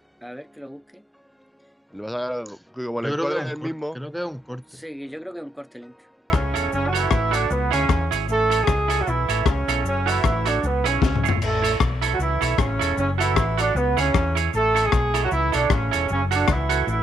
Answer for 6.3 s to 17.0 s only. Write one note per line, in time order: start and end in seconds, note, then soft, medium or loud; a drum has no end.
6.33 6.52 C#2 medium
6.33 6.72 C#3 medium
6.33 6.72 C#4 medium
6.33 kick loud
6.33 cross-stick loud
6.33 cabasa medium
6.54 6.70 E1 medium
6.54 6.68 E4 medium
6.54 6.69 A4 medium
6.54 6.69 C#5 medium
6.54 closed hi-hat medium
6.54 cabasa medium
6.72 7.06 F#1 loud
6.72 6.86 C#3 medium
6.72 6.86 C#4 loud
6.72 cabasa medium
6.87 6.95 F#3 medium
6.87 6.95 F#4 medium
6.93 7.34 E3 medium
6.93 7.34 E4 loud
6.93 7.07 F#4 medium
6.93 7.08 A4 medium
6.93 7.08 C#5 loud
6.93 closed hi-hat medium
6.93 cabasa medium
7.11 7.44 A1 medium
7.11 kick loud
7.11 cross-stick loud
7.11 cabasa medium
7.31 7.50 D3 medium
7.31 7.50 D4 medium
7.31 7.46 F#4 loud
7.31 7.46 A4 loud
7.31 7.47 C#5 loud
7.31 closed hi-hat medium
7.31 cabasa medium
7.49 7.69 C#2 loud
7.49 7.72 B3 medium
7.49 cabasa medium
7.71 7.87 D2 medium
7.71 8.09 C#3 medium
7.71 8.09 C#4 medium
7.71 7.85 E4 medium
7.71 7.86 G#4 medium
7.71 7.86 C#5 loud
7.71 closed hi-hat medium
7.71 cabasa medium
7.89 8.08 E2 medium
7.89 kick loud
7.89 cross-stick loud
7.89 cabasa medium
8.11 8.26 G#1 medium
8.11 8.25 E4 medium
8.11 8.25 G#4 medium
8.11 8.26 C#5 medium
8.11 closed hi-hat medium
8.11 cabasa medium
8.29 8.62 A1 loud
8.29 8.57 A3 loud
8.29 8.57 A4 loud
8.29 cabasa medium
8.50 8.64 E4 medium
8.50 8.65 A4 medium
8.50 8.65 C#5 loud
8.50 closed hi-hat medium
8.50 cabasa medium
8.61 8.99 G#3 medium
8.61 8.99 G#4 loud
8.67 9.01 C#2 medium
8.67 kick loud
8.67 cross-stick loud
8.67 cabasa medium
8.88 9.03 E4 medium
8.88 9.03 A4 loud
8.88 9.03 C#5 loud
8.88 closed hi-hat medium
8.88 cabasa medium
9.00 9.07 F#3 medium
9.00 9.07 F#4 medium
9.07 9.26 B1 loud
9.07 9.46 E3 medium
9.07 9.46 E4 medium
9.07 cabasa medium
9.29 9.43 A1 medium
9.29 9.42 E4 medium
9.29 9.43 A4 medium
9.29 9.43 C#5 loud
9.29 closed hi-hat medium
9.29 cabasa medium
9.46 9.65 C#2 medium
9.46 9.84 C#3 medium
9.46 9.84 C#4 medium
9.46 kick loud
9.46 cross-stick loud
9.46 cabasa medium
9.68 9.82 B1 medium
9.68 9.82 E4 medium
9.68 9.82 A4 medium
9.68 9.82 C#5 loud
9.68 closed hi-hat medium
9.68 cabasa medium
9.85 10.18 F#1 loud
9.85 10.06 C#3 medium
9.85 10.06 C#4 medium
9.85 cabasa medium
10.06 10.46 E3 medium
10.06 10.46 E4 medium
10.06 10.20 F#4 medium
10.06 10.20 A4 medium
10.06 10.21 C#5 medium
10.06 closed hi-hat medium
10.06 cabasa medium
10.24 10.57 A1 loud
10.24 kick loud
10.24 cross-stick loud
10.24 cabasa medium
10.45 10.64 D3 medium
10.45 10.64 D4 medium
10.45 10.59 F#4 medium
10.45 10.60 A4 medium
10.45 10.60 C#5 medium
10.45 closed hi-hat loud
10.45 cabasa medium
10.63 10.85 C#2 loud
10.63 10.86 B3 medium
10.63 cabasa medium
10.84 10.99 B1 medium
10.84 11.25 C#3 medium
10.84 11.25 C#4 medium
10.84 10.98 E4 medium
10.84 10.99 G#4 medium
10.84 10.99 C#5 medium
10.84 closed hi-hat medium
10.84 cabasa medium
11.02 11.25 C#2 medium
11.02 kick loud
11.02 snare medium
11.02 cabasa medium
11.16 mid tom medium
11.23 11.38 G#1 medium
11.23 11.37 E4 medium
11.23 11.38 G#4 medium
11.23 11.38 C#5 medium
11.23 cabasa medium
11.29 floor tom loud
11.40 11.74 A1 loud
11.40 11.71 A3 medium
11.40 11.71 A4 medium
11.40 crash medium
11.40 cabasa medium
11.62 11.76 E4 medium
11.62 11.77 A4 medium
11.62 11.77 C#5 medium
11.62 closed hi-hat medium
11.62 cabasa medium
11.80 12.14 B1 medium
11.80 kick loud
11.80 cross-stick loud
11.80 cabasa medium
12.01 12.15 E4 medium
12.01 12.16 A4 medium
12.01 12.16 C#5 medium
12.01 closed hi-hat medium
12.01 cabasa medium
12.12 12.19 F#3 medium
12.12 12.19 F#4 medium
12.19 12.38 C#2 medium
12.19 12.56 E3 medium
12.19 12.56 E4 medium
12.19 cabasa medium
12.41 12.56 B1 medium
12.41 12.55 E4 medium
12.41 12.55 A4 loud
12.41 12.55 C#5 loud
12.41 closed hi-hat medium
12.41 cabasa medium
12.58 12.77 A1 medium
12.58 12.96 C#3 medium
12.58 12.96 C#4 medium
12.58 kick loud
12.58 cross-stick loud
12.58 cabasa medium
12.79 12.95 E1 medium
12.79 12.93 E4 medium
12.79 12.94 A4 medium
12.79 12.94 C#5 medium
12.79 closed hi-hat medium
12.79 cabasa medium
12.97 13.37 F#1 loud
12.97 13.07 C#3 medium
12.97 13.07 C#4 medium
12.97 cabasa medium
13.18 13.56 E3 medium
13.18 13.56 E4 medium
13.18 13.32 F#4 medium
13.18 13.33 A4 medium
13.18 13.33 C#5 medium
13.18 closed hi-hat medium
13.18 cabasa medium
13.36 13.70 A1 loud
13.36 kick loud
13.36 cross-stick loud
13.36 cabasa medium
13.57 13.76 D3 medium
13.57 13.76 D4 medium
13.57 13.72 F#4 medium
13.57 13.72 A4 medium
13.57 13.72 C#5 medium
13.57 closed hi-hat medium
13.57 cabasa medium
13.74 13.94 C#2 loud
13.74 13.97 B3 medium
13.74 cabasa medium
13.97 14.12 D2 medium
13.97 14.34 C#3 medium
13.97 14.34 C#4 medium
13.97 14.11 E4 medium
13.97 14.11 G#4 medium
13.97 14.11 C#5 medium
13.97 closed hi-hat medium
13.97 cabasa medium
14.14 14.48 E2 medium
14.14 kick loud
14.14 cross-stick loud
14.14 cabasa medium
14.35 14.49 E4 medium
14.35 14.50 G#4 medium
14.35 14.50 C#5 medium
14.35 closed hi-hat medium
14.35 cabasa medium
14.53 14.87 A1 loud
14.53 14.82 A3 loud
14.53 14.82 A4 loud
14.53 cabasa medium
14.75 14.89 E4 medium
14.75 14.89 A4 medium
14.75 14.89 C#5 medium
14.75 closed hi-hat medium
14.75 cabasa medium
14.84 15.23 G#3 loud
14.84 15.23 G#4 loud
14.92 15.26 B1 medium
14.92 kick loud
14.92 cross-stick medium
14.92 cabasa medium
15.14 15.28 E4 medium
15.14 15.28 A4 medium
15.14 15.28 C#5 medium
15.14 closed hi-hat medium
15.14 cabasa medium
15.23 15.27 F#3 medium
15.23 15.27 F#4 medium
15.31 15.50 C#2 medium
15.31 15.52 E3 medium
15.31 15.52 E4 loud
15.31 cabasa medium
15.52 15.68 B1 medium
15.52 15.71 D3 medium
15.52 15.71 D4 medium
15.52 15.67 E4 medium
15.52 15.67 A4 medium
15.52 15.68 C#5 medium
15.52 closed hi-hat medium
15.52 cabasa medium
15.70 15.89 A1 medium
15.70 16.10 C#3 medium
15.70 16.10 C#4 medium
15.70 kick loud
15.70 cross-stick loud
15.70 cabasa medium
15.91 16.08 E1 medium
15.91 16.06 E4 medium
15.91 16.06 A4 medium
15.91 16.06 C#5 loud
15.91 closed hi-hat medium
15.91 cabasa medium
16.09 16.43 F#1 loud
16.09 16.21 C#3 medium
16.09 16.21 C#4 loud
16.09 cabasa medium
16.31 16.48 D3 medium
16.31 16.48 D4 medium
16.31 16.45 F#4 medium
16.31 16.45 A4 medium
16.31 16.46 C#5 medium
16.31 closed hi-hat medium
16.31 cabasa medium
16.48 16.81 C#2 medium
16.48 16.89 E3 medium
16.48 16.89 E4 medium
16.48 kick loud
16.48 cross-stick loud
16.48 cabasa medium
16.69 16.84 F#4 medium
16.69 16.84 A4 medium
16.69 16.84 C#5 medium
16.69 closed hi-hat medium
16.69 cabasa medium
16.87 17.03 A1 loud
16.87 17.03 E3 medium
16.87 17.03 E4 medium
16.87 cabasa medium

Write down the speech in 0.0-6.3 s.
A ver que lo busque. Le vas a como el Yo creo que encuadre es el mismo, Creo que es un corte. Sí, yo creo que es un corte limpio.